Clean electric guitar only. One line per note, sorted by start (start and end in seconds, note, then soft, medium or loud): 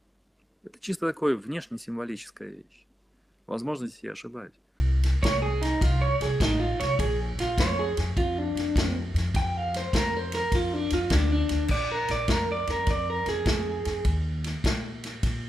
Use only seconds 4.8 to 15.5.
5.23 5.42 C#5 medium
5.42 5.61 G#4 medium
5.62 5.82 D#4 medium
5.82 6.01 F4 medium
6.02 6.20 C#5 medium
6.22 6.40 G#4 medium
6.42 6.60 D#4 medium
6.60 6.79 F4 medium
6.80 6.99 C#5 medium
7.00 7.18 G#4 medium
7.40 7.58 F4 medium
7.60 7.78 C#5 medium
7.79 7.97 G#4 loud
8.18 8.38 F4 medium
8.38 8.94 D4 loud
9.36 9.57 G5 medium
9.57 9.75 F5 medium
9.77 9.94 C5 medium
9.97 10.17 A#4 medium
10.17 10.34 C5 medium
10.35 10.53 A#4 medium
10.55 10.74 F4 medium
10.74 10.92 D4 medium
10.93 11.11 F4 medium
11.13 11.31 D4 medium
11.32 11.63 D4 medium
11.71 11.89 D5 medium
11.92 12.09 A#4 medium
12.11 12.29 D5 medium
12.31 12.49 A#4 medium
12.52 12.69 D5 medium
12.70 12.88 A#4 medium
12.91 13.08 D5 medium
13.10 13.28 A#4 medium
13.29 14.04 G#4 medium